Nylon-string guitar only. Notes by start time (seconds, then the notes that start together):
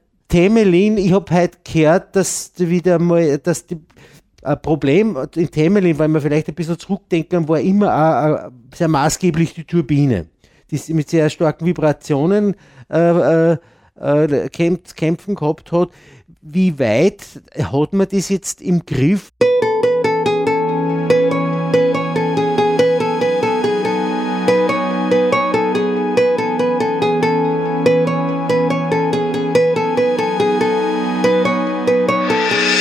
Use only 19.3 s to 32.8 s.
19.41 B4
19.62 A4
19.83 B4
20.04 A4
20.26 G#4
20.47 A4
21.10 B4
21.31 C#5
21.74 B4
21.94 C#5
22.16 A4
22.37 G#4
22.58 G#4
22.79 B4
23.00 A4
23.21 B4
23.43 A4
23.64 G#4
23.85 A4
24.48 B4
24.69 C#5
25.11 B4
25.32 C#5
25.54 A4
25.75 G#4
26.17 B4
26.38 A4
26.59 B4
26.80 A4
27.02 G#4
27.23 A4
27.86 B4
28.07 C#5
28.49 B4
28.70 C#5
28.92 A4
29.13 G#4
29.34 G#4
29.55 B4
29.76 A4
29.97 B4
30.18 A4
30.40 G#4
30.61 A4
31.24 B4
31.45 C#5
31.87 B4
32.08 C#5
32.30 A4
32.51 G#4